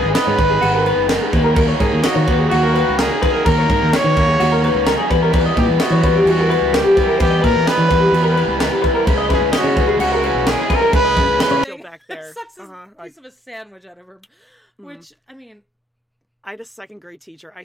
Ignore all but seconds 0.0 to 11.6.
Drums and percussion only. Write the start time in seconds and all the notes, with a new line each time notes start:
0.15 snare, crash
0.38 kick, crash
0.62 crash
0.86 crash
1.09 snare, crash
1.33 kick, crash
1.56 kick, crash
1.80 kick, crash
2.04 snare, crash
2.28 kick, crash
2.51 crash
2.75 crash
2.99 snare, crash
3.23 kick, crash
3.46 kick, crash
3.70 kick, crash
3.93 snare, crash
4.17 kick, crash
4.40 crash
4.64 crash
4.86 snare, crash
5.11 kick, crash
5.33 kick, crash
5.57 kick, crash
5.80 snare, crash
6.03 kick, crash
6.27 crash
6.51 crash
6.74 snare, crash
6.97 kick, crash
7.20 kick, crash
7.44 kick, crash
7.67 snare, crash
7.90 kick, crash
8.14 crash
8.37 crash
8.60 snare, crash
8.84 kick, crash
9.07 kick, crash
9.30 kick, crash
9.53 snare, crash
9.76 kick, crash
10.00 crash
10.23 crash
10.47 snare, crash
10.70 kick, crash
10.93 kick, crash
11.17 kick, crash
11.40 snare, crash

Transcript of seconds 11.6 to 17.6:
still back there. sucks a Uh-huh. piece Like, of a sandwich out of her, which I mean, I had a second grade teacher. I